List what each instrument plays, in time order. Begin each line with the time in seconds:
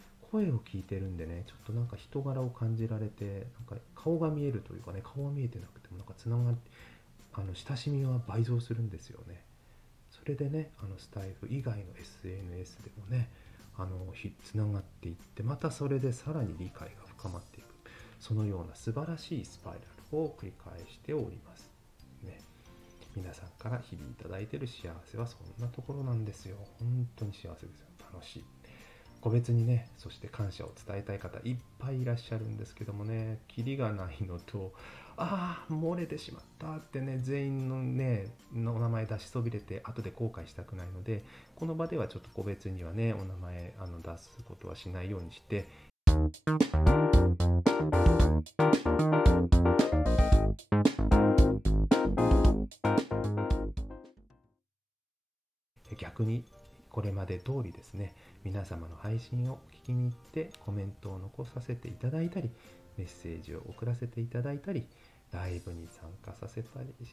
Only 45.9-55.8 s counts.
46.07 analog synth bass D#2, kick, closed hi-hat
46.34 closed hi-hat
46.47 analog synth bass D#3, closed hi-hat
46.60 snare, closed hi-hat
46.74 analog synth bass D#2
46.86 analog synth bass D#3, tine electric piano D4 F4 G4 A#4, kick, closed hi-hat
47.13 analog synth bass F2, kick, closed hi-hat
47.40 analog synth bass F2, closed hi-hat
47.66 tine electric piano D4 F4 G4 A#4, snare, closed hi-hat
47.80 analog synth bass D#2
47.92 analog synth bass F2, tine electric piano D4 F4 G4 A#4, open hi-hat
48.06 analog synth bass E2, kick
48.20 analog synth bass D#2, kick, closed hi-hat
48.46 closed hi-hat
48.59 analog synth bass D#3, tine electric piano D4 F4 G4 A#4, closed hi-hat
48.73 snare, closed hi-hat
48.85 analog synth bass D#2, tine electric piano D4 F4 G4 A#4
48.99 analog synth bass D#3, closed hi-hat
49.12 tine electric piano D4 F4 G4 A#4
49.25 analog synth bass F2, kick, closed hi-hat
49.52 analog synth bass F2, kick, closed hi-hat
49.65 tine electric piano D4 F4 G4 A#4
49.79 tine electric piano C5 D#5, snare, closed hi-hat
49.92 analog synth bass D#2, tine electric piano D5 F5
50.05 analog synth bass A#1, tine electric piano C5 D#5, open hi-hat
50.18 analog synth bass A1, tine electric piano D#5 G5, kick
50.32 analog synth bass G#1, kick, closed hi-hat
50.58 closed hi-hat
50.72 analog synth bass G#2
50.85 snare, closed hi-hat
50.99 analog synth bass G#1
51.11 analog synth bass G#2, tine electric piano C4 D#4 F4 A#4, kick, closed hi-hat
51.38 analog synth bass G#1, kick, closed hi-hat
51.65 analog synth bass G#1, closed hi-hat
51.91 tine electric piano C4 D#4 F4 A#4, snare, closed hi-hat
52.05 analog synth bass G1
52.17 analog synth bass A#1, tine electric piano C4 D#4 F4 G#4, open hi-hat
52.31 analog synth bass A1, kick
52.45 analog synth bass G#1, kick, closed hi-hat
52.71 closed hi-hat
52.84 analog synth bass G#2, tine electric piano C4 D#4 F4 A#4, closed hi-hat
52.97 snare, closed hi-hat
53.11 analog synth bass G#1, tine electric piano C4 D#4 F4 A#4
53.24 analog synth bass G#2, closed hi-hat
53.37 tine electric piano C4 D#4 F4 A#4
53.50 analog synth bass G#1, kick, closed hi-hat
53.77 analog synth bass G#1, kick, closed hi-hat
53.90 tine electric piano C4 D#4 F4 C5
54.04 snare
54.17 analog synth bass G1, high tom
54.30 analog synth bass A#1, tine electric piano C4 D#4 F4 C5, mid tom
54.44 analog synth bass A1, floor tom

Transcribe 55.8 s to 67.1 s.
逆にこれまで通りですね、皆様の配信を聞きに行ってコメントを残させていただいたり、メッセージを送らせていただいたり、ライブに参加させたり